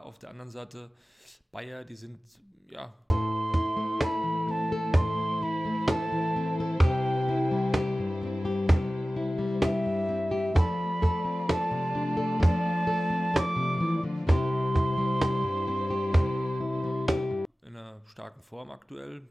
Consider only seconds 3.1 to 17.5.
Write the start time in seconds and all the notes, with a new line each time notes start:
Already playing: A2 A3 E4 A4 C5
3.10 C6
3.54 E4, cajon bass, cajon slap
3.76 A3
4.01 A4 B5, cajon slap
4.23 E3
4.47 C4 A5, cajon slap
4.72 A4
4.94 A2 A4 C6, cajon bass, cajon slap
5.42 E4 B5, cajon slap
5.65 A3
5.88 A4 A5, cajon slap
6.12 E3
6.36 C4
6.60 A4
6.80 C3 G3 G4 G5, cajon bass, cajon slap
7.28 E4, cajon slap
7.51 G3
7.74 G4, cajon slap
7.99 G2
8.21 C4, cajon slap
8.45 G4
8.68 C3 G4, cajon bass, cajon slap
9.16 E4
9.38 G3
9.62 G4 E5, cajon slap
9.86 G2
10.09 C4
10.31 G4
10.55 F3 A3 F4 A4 D5 B5, cajon bass, cajon slap
11.02 A4, cajon bass, cajon slap
11.25 C4
11.49 A4 A5, cajon slap
11.71 C3
11.95 D4, cajon slap
12.17 A4
12.40 F3 A4 A5, cajon bass, cajon slap
12.87 A4, cajon slap
13.10 C4
13.34 A4 D6, cajon slap
13.56 C3
13.80 E3
14.03 D3
14.27 C3 G3 C4 E4 G4 C5, cajon bass, cajon slap
14.31 C6
14.74 E4, cajon bass, cajon slap
14.98 G3
15.21 G4, cajon slap
15.44 G2
15.68 C4, cajon slap
15.91 G4
16.13 C3 G4, cajon bass, cajon slap
16.61 E4, cajon slap
16.84 G3
17.08 G4, cajon slap
17.31 G2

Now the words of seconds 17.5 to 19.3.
in einer starken Form aktuell.